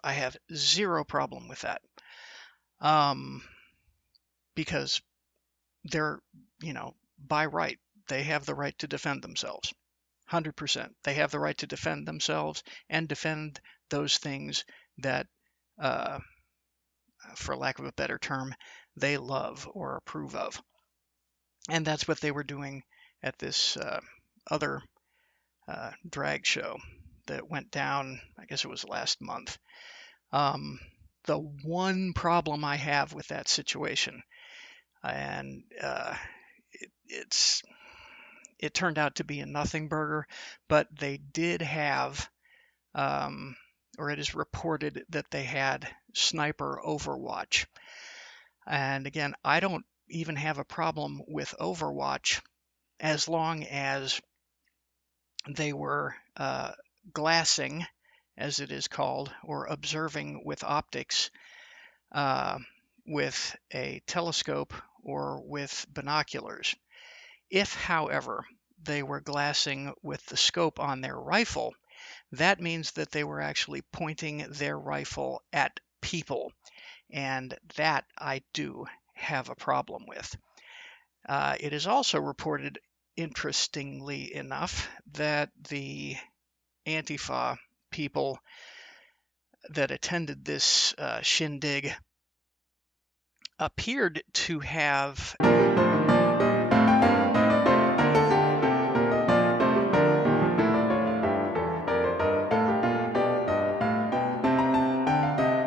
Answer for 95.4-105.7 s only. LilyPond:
<<
  \new Staff \with { instrumentName = "Grand piano" } { \time 4/4 \key bes \mixolydian \tempo 4 = 94 << { bes'8 c''8 d''8 ees''8 f''16 g''16 f''8 ees''16 d''16 c''8 | bes'16 a'16 g'8 a'8 bes'16 ees''16 d''8 c''8 bes'4 | a'16 d''16 cis''16 f''16 e''4 d''8 ees''8 f''4 | d''8 ees''8 f''8 g''8 a''16 bes''16 a''8 g''16 f''16 ees''8 | } \\ { d'2 c'4 ees'8 f'8~ | f'4 g'4 f'4 d'8 g'8 | e'8 f'8 g'8 a'8 bes'16 c''16 bes'8 a'16 g'16 f'8 | g'2 c'2 | } >> }
  \new Staff \with { instrumentName = "Grand piano" } { \clef bass \time 4/4 \key bes \mixolydian << { f16 g16 f16 ees16 f8 g8 a8 bes8 c'8 a8 | bes2 f8 a16 g16 f8 ees16 f16 | r1 | r1 | } \\ { bes,8 a,8 bes,8 bes,8 a,8 g,8 a,8 c8 | d8 d8 c8 bes,8 bes,8 c8 d8 bes,8 | a,4 g,8 e,8 f,8 g,8 a,8 bes,8 | b,8 g,8 a,8 b,8 c4 d8 c8 | } >> }
>>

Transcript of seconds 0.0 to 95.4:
I have zero problem with that. Um, because they're, you know, by right, they have the right to defend themselves. 100%. They have the right to defend themselves and defend those things that, uh, for lack of a better term, they love or approve of. And that's what they were doing at this uh, other uh, drag show that went down, I guess it was last month. Um, the one problem I have with that situation, and uh, it, it's it turned out to be a nothing burger, but they did have, um, or it is reported that they had sniper Overwatch. And again, I don't even have a problem with Overwatch as long as they were uh, glassing, as it is called, or observing with optics uh, with a telescope or with binoculars. If, however, they were glassing with the scope on their rifle, that means that they were actually pointing their rifle at people. And that I do have a problem with. Uh, it is also reported, interestingly enough, that the Antifa people that attended this uh, shindig appeared to have